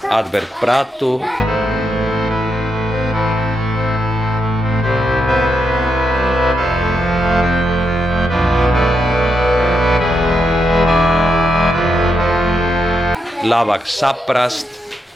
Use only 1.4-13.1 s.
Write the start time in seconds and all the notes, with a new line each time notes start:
1.45 A1 A2 E4 A4 C5
1.67 C4
1.87 A3
2.09 C4
2.29 E4 B4
2.50 C4
2.70 A3
2.91 C4
3.12 E3 C4 E4 A4
3.34 C4
3.55 A3
3.74 C4
3.98 E4
4.19 C4
4.40 A3
4.62 C4
4.81 C2 C3 E4 G4 C5
5.04 E4
5.26 B3 B4 C5 E5
5.49 E4
5.69 B3
5.92 E4
6.12 G3
6.34 E4
6.56 F1 F2 A4 C5 F5
6.77 A3
6.98 F3
7.20 A3
7.41 C4 G5
7.63 A3
7.85 F4
8.06 A3
8.29 B1 B2 D4 F4 B4
8.50 B3
8.73 A3 A4 B4 D5
8.93 B3
9.14 A3
9.35 B3
9.55 F3
9.77 B3
9.99 E1 E2 G#4 B4 E5
10.21 G#3
10.42 E3
10.65 G#3
10.86 D4 D5 E5 G#5
11.09 G#3
11.29 E4
11.51 G#3
11.73 F1 F2 F4 B4
11.95 A3
12.17 F3 F4 A4 C5
12.37 A3
12.59 C4
12.82 A3
13.03 F3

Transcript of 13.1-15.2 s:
labāk saprast.